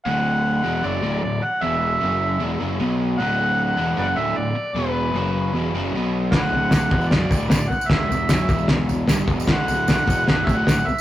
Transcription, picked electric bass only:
\new Staff \with { instrumentName = "Picked electric bass" } { \clef bass \time 4/4 \key d \major \tempo 4 = 153 d,,4. e,,8 fis,,8 d,,8 d,,8 r8 | e,,4 fis,,4 e,,8 fis,,8 b,,4 | d,,4. e,,8 fis,,8 d,,8 d,,8 r8 | e,,4 fis,,4 e,,8 fis,,8 b,,4 |
d,,4. e,,8 fis,,8 d,,8 d,,8 r8 | e,,4 fis,,8 e,,4. g,,8 e,,8 | d,,4. e,,8 fis,,8 d,,8 d,,8 r8 | }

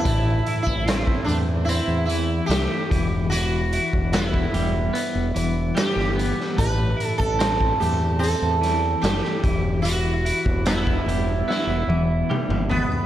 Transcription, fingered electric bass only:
\new Staff \with { instrumentName = "Fingered electric bass" } { \clef bass \time 4/4 \key e \minor \tempo 4 = 73 a,,8 r16 a,,8. e,8. e,8. c,16 r16 e,,8~ | e,,8. e,,8. e,,8 r16 e,,16 e,,8 r16 g,,8 r16 | a,,8 r16 a,,8. e,8. e,8. fis,,16 r16 e,,8~ | e,,8. e,,8. e,,8 r16 e,,16 e,,8 r16 g,,8 r16 | }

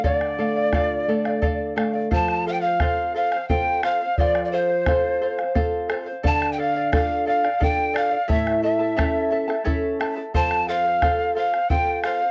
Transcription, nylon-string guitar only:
\new Staff \with { instrumentName = "Nylon-string guitar" } { \time 3/4 \key f \major \tempo 4 = 88 d8 a8 f'8 a8 a'8 a8 | f4 <c' a'>4 <c' f' a'>4 | f4 <c' f' a'>4 <c' f' a'>4 | d4 <d' f' a'>4 <d' f' a'>4 |
a,4 <cis' e' a'>4 <cis' e' a'>4 | f,4 <c' f' a'>4 <c' f' a'>4 | }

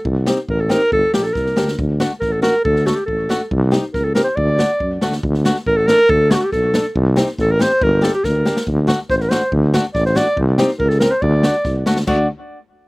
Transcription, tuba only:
\new Staff \with { instrumentName = "Tuba" } { \clef bass \time 2/4 \tempo 4 = 140 c,4 a,,4 | g,,8 bes,,8 c,8 d,8 | d,4 a,,4 | d,4 a,,4 |
c,4 cis,4 | d,4 fis,8 d,8 | d,4 a,,4 | d,4 b,,4 |
c,4 a,,4 | g,,4 d,4 | d,4 a,,4 | d,4 a,,4 |
c,4 cis,4 | d,4 c,8 d,8 | d,8 r4. | }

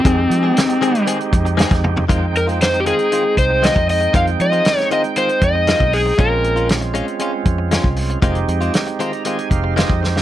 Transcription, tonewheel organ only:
\new Staff \with { instrumentName = "Tonewheel organ" } { \time 4/4 \key f \minor \tempo 4 = 117 << { r1 | r1 | r1 | r1 |
r4. bes''8 aes''8 f''8 ees''8 c''8 | } \\ { <aes c' ees' g'>1 | <aes c' ees' g''>1~ | <aes c' ees' g''>1 | <aes c' des' f'>1 |
<aes c' ees' g'>1 | } >> }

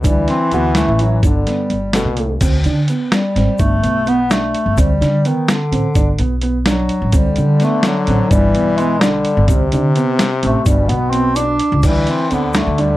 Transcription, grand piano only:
\new Staff \with { instrumentName = "Grand piano" } { \time 5/8 \key g \major \tempo 4 = 127 d'4 fis'8 e'8 e'8 | d'8 b4 a8 a8 | c'8 d'8 b4 c'8 | d'8 b8 b8 d'4 |
c'8 d'8 b4 c'8 | d'8 b8 b8 d'4 | c'8 d'8 b4 c'8 | d'8 b8 b8 d'4 |
c'8 d'8 b4 c'8 | d'8 b8 b8 d'4 | d'4 c'8 d'8 d'8 | }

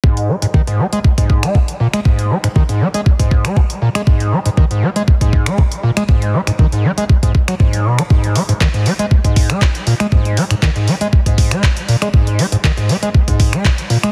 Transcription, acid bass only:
\new Staff \with { instrumentName = "Acid bass" } { \clef bass \time 4/4 \key dis \minor \tempo 4 = 119 gis,8 gis16 gis,16 dis16 gis,16 gis16 gis16 r16 gis,8 gis16 gis,16 r16 ais,16 gis16 | gis,8 gis16 gis,16 dis16 gis,16 gis16 gis16 r16 gis,8 gis16 gis,16 r16 ais,16 gis16 | gis,8 gis16 gis,16 dis16 gis,16 gis16 gis16 r16 gis,8 gis16 gis,16 r16 ais,16 gis16 | gis,8 gis16 gis,16 dis16 gis,16 gis16 gis16 r16 gis,16 r16 fis16 gis,8 b,16 gis16 |
gis,8 gis16 gis,16 dis16 gis,16 gis16 gis16 r16 gis,8 gis16 gis,16 r16 ais,16 gis16 | gis,8 gis16 gis,16 dis16 gis,16 gis16 gis16 r16 gis,8 gis16 gis,16 r16 ais,16 gis16 | gis,8 gis16 gis,16 dis16 gis,16 gis16 gis16 r16 gis,8 gis16 gis,16 r16 ais,16 gis16 | }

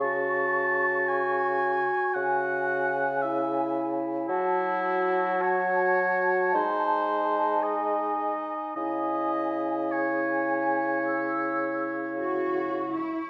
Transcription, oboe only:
\new Staff \with { instrumentName = "Oboe" } { \time 12/8 \key cis \minor \tempo 4. = 54 a''4. gis''4. fis''4. e''4 r8 | e'4. cis''4. bis'4. dis''4. | dis''4. cis''1 r8 | }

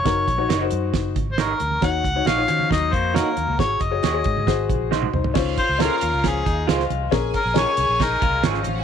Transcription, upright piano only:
\new Staff \with { instrumentName = "Upright piano" } { \time 4/4 \key des \major \tempo 4 = 136 << { r1 | r1 | r2. <ges' ees''>8 <ees' c''>8~ | <ees' c''>8 r2. r8 |
r1 | } \\ { <ees' ges' bes'>8 r16 <ees' ges' des''>16 r16 <ees' ges' c''>4~ <ees' ges' c''>16 r4. | <ees' ges' des''>8 r16 <ees' ges' des''>16 r16 <ees' f' ges' des''>4~ <ees' f' ges' des''>16 r4. | <ges' aes' des''>8 r16 <ges' aes' des''>16 r16 <ges' aes' des''>8. <ges' aes' c''>4 r4 | <des' f' c''>8 r8 <des' f' a' bes'>4~ <des' f' a' bes'>16 r4. r16 |
<des' aes' bes'>8 r8 <des' aes' bes'>4~ <des' aes' bes'>16 r4. r16 | } >> }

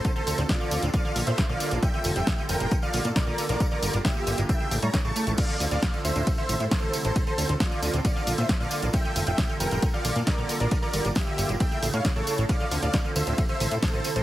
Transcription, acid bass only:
\new Staff \with { instrumentName = "Acid bass" } { \clef bass \time 4/4 \key d \minor \tempo 4 = 135 d16 d16 d16 a,16 c16 d16 d16 a,16 d16 d16 d16 a,16 c16 d16 d16 a,16 | d16 d16 d16 a,16 c16 d16 d16 a,16 d16 d16 d16 a,16 c16 d16 d16 a,16 | d16 d16 d16 a,16 c16 d16 d16 a,16 cis16 cis16 cis16 g16 e16 cis16 a16 cis,16 | d16 d16 d16 a,16 c16 d16 d16 a,16 d16 d16 d16 a,16 c16 d16 d16 a,16 |
d16 d16 d16 a,16 c16 d16 d16 a,16 d16 d16 d16 a,16 c16 d16 d16 a,16 | r16 d16 d16 a,16 c16 d16 d16 a,16 d16 d16 d16 a,16 c16 d16 d16 a,16 | d16 d16 d16 a,16 c16 d16 d16 a,16 cis16 cis16 cis16 a,16 cis16 cis16 cis16 a,16 | d16 d16 d16 a,16 c16 d16 d16 a,16 d16 d16 d16 a,16 c16 d16 d16 a,16 | }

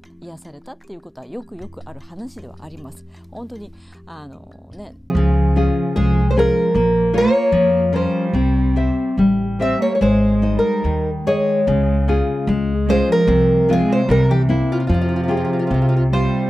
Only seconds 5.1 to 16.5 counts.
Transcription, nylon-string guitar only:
\new Staff \with { instrumentName = "Nylon-string guitar" } { \time 2/4 \key f \minor \tempo 4 = 74 des8 <des' f' aes'>8 aes8 <des' f' aes'>8 | bes8 <f' bes' des''>8 f8 <des' f' bes'>8 | c'8 <g' c'' e''>8 g8 <g' c'' e''>8 | aes8 <ees' c'' ees''>8 ees8 <aes' ees''>8 |
des8 <des' f' aes'>8 aes8 <des' f' aes'>8 | c8 <aes c' f'>8 c8 <bes c' e'>8 | f8 <f' g' aes'>8 c8 <f' g' c''>8 | }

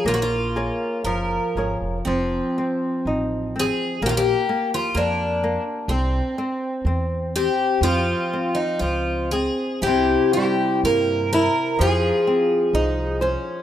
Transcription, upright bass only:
\new Staff \with { instrumentName = "Upright bass" } { \clef bass \time 2/4 \key bes \minor \tempo 4 = 62 bes,,4 ges,,8 aes,,16 f,,16 | \key f \minor f,,8 r8 a,,4 | bes,,8 r8 f,4 | c,8 r8 e,4 |
f,8 r8 des,4 | c,8 r8 g,4 | f,8 r8 c,4 | }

